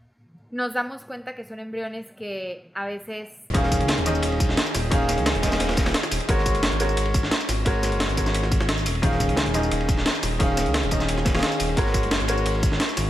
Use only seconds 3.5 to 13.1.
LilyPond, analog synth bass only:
\new Staff \with { instrumentName = "Analog synth bass" } { \clef bass \time 4/4 \key dis \minor \tempo 4 = 175 dis,,8. cis,8 dis,,8. dis,,8. dis,,16 r8 dis,,8 | dis,,8. cis,8 dis,,8. dis,,8. dis,,16 r8 dis,,16 r16 | gis,,8. fis,,8 gis,,8. gis,,8. gis,,16 r8 gis,,8 | gis,,8. fis,,8 gis,,8. gis,,8. gis,,8. dis,,8 |
dis,,8. cis,8 dis,,8. dis,,8. dis,,16 r8 dis,,8 | dis,,8. cis,8 dis,,8. dis,,8. dis,,16 r8 dis,,8 | gis,,8. fis,,8 gis,,8. gis,,8. gis,,16 r8 gis,,8 | }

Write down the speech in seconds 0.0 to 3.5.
nos damos cuenta que son embriones que a veces